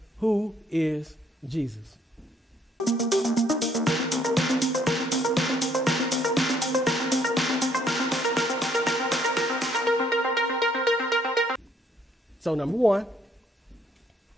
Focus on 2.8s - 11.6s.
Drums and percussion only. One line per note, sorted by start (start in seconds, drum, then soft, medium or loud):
2.87 shaker soft
3.00 shaker soft
3.12 open hi-hat loud
3.12 shaker medium
3.25 shaker soft
3.37 shaker soft
3.50 shaker soft
3.62 open hi-hat loud
3.62 shaker medium
3.75 shaker soft
3.87 snare medium
3.87 shaker soft
4.12 open hi-hat loud
4.12 shaker medium
4.25 shaker soft
4.37 snare soft
4.37 shaker soft
4.50 shaker soft
4.62 open hi-hat loud
4.62 shaker medium
4.75 shaker soft
4.87 snare medium
4.87 shaker soft
5.12 open hi-hat loud
5.12 shaker medium
5.25 shaker soft
5.37 snare medium
5.37 shaker soft
5.62 open hi-hat loud
5.62 shaker medium
5.75 shaker soft
5.87 snare medium
5.87 shaker soft
6.12 open hi-hat loud
6.12 shaker medium
6.25 shaker soft
6.37 snare medium
6.37 shaker soft
6.50 shaker soft
6.62 open hi-hat loud
6.62 shaker medium
6.75 shaker soft
6.87 snare medium
6.87 shaker soft
7.12 open hi-hat loud
7.12 shaker medium
7.25 shaker soft
7.37 snare medium
7.37 shaker soft
7.62 open hi-hat loud
7.62 shaker medium
7.75 shaker soft
7.87 snare medium
7.87 shaker soft
8.12 snare medium
8.12 open hi-hat loud
8.12 shaker medium
8.25 shaker soft
8.37 snare medium
8.37 shaker soft
8.50 shaker soft
8.62 snare medium
8.62 open hi-hat loud
8.62 shaker medium
8.75 shaker soft
8.87 snare medium
8.87 shaker soft
9.12 snare medium
9.12 open hi-hat loud
9.12 shaker medium
9.25 shaker soft
9.37 snare medium
9.37 shaker soft
9.62 snare medium
9.62 open hi-hat loud
9.62 shaker medium
9.75 shaker soft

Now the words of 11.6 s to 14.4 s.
So number one,